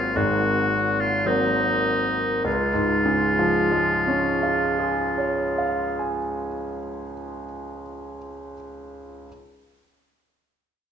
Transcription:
Already playing: G#1 G#2 F#3 A#3 C4 F4
0.16 G#1 G#2 F#4
1.00 F4
1.26 F#3 A#3 C4 D#4
2.44 C#2 F4
2.74 G#2
3.06 C#3
3.39 F3
3.72 G#3
4.07 C#4
4.43 F4
4.79 G#4
5.18 C#5
5.58 F5
5.99 G#5

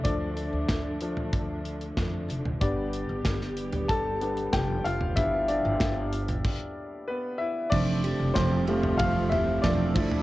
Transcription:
Already playing: D3 F3 A3 D4 E4 D5 E5
0.04 D2 F3 A3 D4 D5, kick, closed hi-hat
0.37 closed hi-hat
0.53 D2
0.69 D2, kick, snare, closed hi-hat
1.01 F3 A3 D4, closed hi-hat
1.17 floor tom
1.33 kick, closed hi-hat
1.65 closed hi-hat
1.81 closed hi-hat
1.97 F2, kick, snare, closed hi-hat
2.29 F1, closed hi-hat
2.46 floor tom
2.61 G1 G3 B3 D4 G4 D5, kick, closed hi-hat
2.93 closed hi-hat
3.09 G1
3.25 G1, kick, snare, closed hi-hat
3.41 snare
3.57 closed hi-hat
3.73 closed hi-hat, floor tom
3.88 A4 A5, kick, closed hi-hat
4.21 G3 B3 D4, closed hi-hat
4.37 closed hi-hat
4.53 F1 G4 G5, kick, snare, closed hi-hat
4.84 F1 F4 F5, closed hi-hat
5.01 floor tom
5.16 G1 F3 G3 B3 D4 E4 E5, kick, closed hi-hat
5.48 D4 D5, closed hi-hat
5.65 G1
5.80 G1, kick, snare, closed hi-hat
6.12 closed hi-hat
6.28 closed hi-hat, floor tom
6.44 kick, crash
7.08 B3 B4
7.38 E4 E5
7.70 F1 C3 F3 G3 A3 C4 D4 G4 D5, kick, crash
8.04 A3 C4 G4, ride
8.20 F1
8.34 F1 F3 A3 C4 C5, kick, snare, ride
8.38 G4
8.68 G3 A3 C4 F4 G4, ride
8.84 floor tom
8.98 F3 A3 F4 F5, kick, ride
9.02 C4 G4
9.30 E4 G4 E5, floor tom, ride
9.34 A3 C4
9.62 E1 F3 A3 C4 D4 G4 D5, kick, snare, ride
9.95 D2 D3 F3 A3 D4 E4, kick, crash
10.12 floor tom

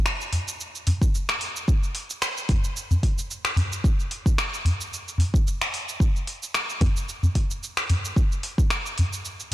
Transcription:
0.06 finger snap, shaker
0.21 shaker
0.33 open hi-hat, udu
0.48 shaker
0.60 shaker
0.75 shaker
0.87 open hi-hat, udu
1.02 kick, shaker
1.15 shaker
1.29 finger snap, shaker
1.41 open hi-hat
1.56 shaker
1.68 kick, shaker
1.83 shaker
1.95 open hi-hat
2.10 shaker
2.22 finger snap, shaker
2.37 shaker
2.49 kick, open hi-hat, udu
2.64 shaker
2.77 shaker
2.91 udu, shaker
3.03 kick, open hi-hat
3.18 shaker
3.31 shaker
3.45 finger snap, shaker
3.57 open hi-hat, udu
3.73 shaker
3.84 kick, shaker
4.00 shaker
4.11 open hi-hat
4.26 kick, shaker
4.38 finger snap, shaker
4.54 shaker
4.65 open hi-hat, udu
4.81 shaker
4.94 shaker
5.08 shaker
5.18 open hi-hat, udu
5.34 kick, shaker
5.47 shaker
5.61 finger snap, shaker
5.74 open hi-hat
5.89 shaker
6.00 kick, shaker
6.16 shaker
6.27 open hi-hat
6.43 shaker
6.54 finger snap, shaker
6.70 shaker
6.81 kick, open hi-hat, udu
6.97 shaker
7.09 shaker
7.23 udu, shaker
7.35 kick, open hi-hat
7.51 shaker
7.63 shaker
7.77 finger snap, shaker
7.90 open hi-hat, udu
8.05 shaker
8.16 kick, shaker
8.32 shaker
8.43 open hi-hat
8.58 kick, shaker
8.70 finger snap, shaker
8.86 shaker
8.98 open hi-hat, udu
9.13 shaker
9.25 shaker
9.40 shaker

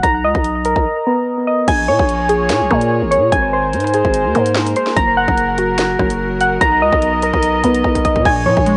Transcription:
0.03 B1 A#5, kick, closed hi-hat
0.24 C#2 D#5
0.35 B1, kick
0.44 closed hi-hat
0.65 A#4, closed hi-hat
0.76 B1, kick
1.07 B3
1.47 D#5
1.68 A#1 A#3 F4 G#4 C#5 G#5, kick, closed hi-hat, crash
1.88 A#2 C#5
1.99 A#1, kick
2.09 closed hi-hat
2.29 G#4, closed hi-hat
2.49 A#2, snare, closed hi-hat
2.61 A#1
2.71 A#2 A#3, kick, cross-stick
2.81 closed hi-hat
3.02 G#1
3.11 C#5, closed hi-hat
3.17 A#2
3.32 G#1 G#3 D#4 A#4 C5 G#5, kick, closed hi-hat
3.53 C5
3.73 G#2, closed hi-hat
3.80 cross-stick, closed hi-hat
3.87 closed hi-hat
3.94 G#4, closed hi-hat
4.05 G#1, kick
4.14 closed hi-hat
4.25 D#2
4.35 G#2 A#3, closed hi-hat
4.46 closed hi-hat
4.55 snare
4.67 closed hi-hat
4.76 C5, closed hi-hat
4.87 snare
4.96 F#1 F#3 F#4 G#4 A#5, kick, closed hi-hat
5.17 F#5
5.28 F#1, kick
5.38 closed hi-hat
5.58 F#4, closed hi-hat
5.78 snare, closed hi-hat
5.99 F#1 F#3, kick, cross-stick
6.10 closed hi-hat
6.41 F#5, closed hi-hat
6.61 B1 B3 D#5 A#5, kick, closed hi-hat
6.82 C#2 D#5
6.93 B1, kick
7.02 closed hi-hat
7.22 A#4, closed hi-hat
7.34 B1, kick
7.43 closed hi-hat
7.64 B1 B3, closed hi-hat
7.75 closed hi-hat
7.84 B1, kick
7.95 kick, closed hi-hat
8.05 D#5, kick, closed hi-hat
8.16 B2, kick
8.25 A#1 A#2 A#3 F4 G#4 C#5 G#5, kick, crash
8.46 A#2 F3 C#5
8.57 A#1, kick
8.66 G#3, closed hi-hat

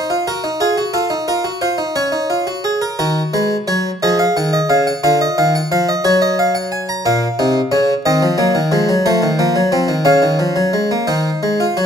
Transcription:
Already playing: C5
0.10 F4
0.27 F#4 A#4
0.44 D#4
0.60 F4 G#4
0.77 F#4
0.94 F4 A4
1.10 D#4
1.28 F4 A#4
1.44 F#4
1.61 F4 C5
1.78 D#4
1.96 C#4 C#5
2.12 D#4
2.30 F4
2.47 F#4
2.64 G#4
2.82 A#4
2.99 D#3 F#4 A#4
3.34 G#3 B4
3.68 F#3 C#5
4.03 F3 G#4 D#5
4.19 F5
4.37 D#3 F#5
4.53 D#5
4.70 C#3 F5
4.87 F#5
5.04 D3 F4 F5
5.21 D#5
5.38 D#3 F5
5.55 F#5
5.72 F3 F5
5.89 D#5
6.04 F#3 F#4 C#5
6.22 D#5
6.39 F5
6.55 F#5
6.72 G#5
6.89 A#5
7.06 A#2 A#3 F5
7.39 C3 D#4
7.72 C#3 C#4
8.06 D#3 C4 D#5
8.22 F3
8.38 F#3 A#3
8.55 D#3
8.72 F3 G#3
8.89 F#3
9.06 F3 A3 C5
9.22 D#3
9.39 F3 A#3
9.56 F#3
9.72 F3 C4
9.88 D#3
10.05 C#3 C#4 F5
10.22 D#3
10.39 F3
10.56 F#3
10.73 G#3
10.91 A#3
11.07 D#3 D#4 C5
11.43 G#3
11.60 F4
11.77 F#3 F#4

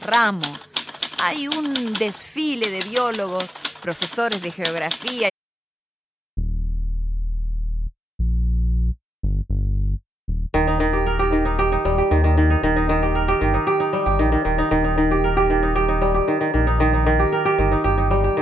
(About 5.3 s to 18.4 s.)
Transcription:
6.37 D#1
8.19 A#1
9.23 G1
9.49 G1
10.28 D#1
10.54 D#1 D#3
10.67 D#4
10.80 D#3
10.93 G4
11.06 A#4
11.19 G4
11.32 D#3
11.45 D#4
11.59 G4
11.72 D#4
11.85 D#1 G3
11.98 G4
12.11 D#2 D#3
12.24 D#3
12.37 D#3
12.50 D#4
12.63 D#1 D#3
12.76 D#4
12.89 D#3
13.02 G4
13.15 A#4
13.28 G4
13.41 G1 D#3
13.54 D#4
13.67 G4
13.80 D#4
13.93 G3
14.06 G1 G4
14.19 A#1 D#3
14.32 D#3
14.45 D#1 D#3
14.58 D#4
14.71 D#1 D#3
14.84 D#4
14.98 D#3
15.11 G4
15.24 A#4
15.37 G4
15.50 D#3
15.63 D#4
15.75 G4
15.88 D#4
16.01 G3
16.14 G4
16.28 D#3
16.41 D#3
16.54 A#1 D#3
16.67 D#4
16.80 D#3
16.93 D#4
17.06 D#3
17.19 G4
17.32 A#4
17.45 G4
17.58 G1 D#3
17.72 D#4
17.84 G1 G4
17.98 D#4
18.11 G3
18.24 G4
18.37 D#3

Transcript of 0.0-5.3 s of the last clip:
ramo. Hay un desfile de biólogos, profesores de geografía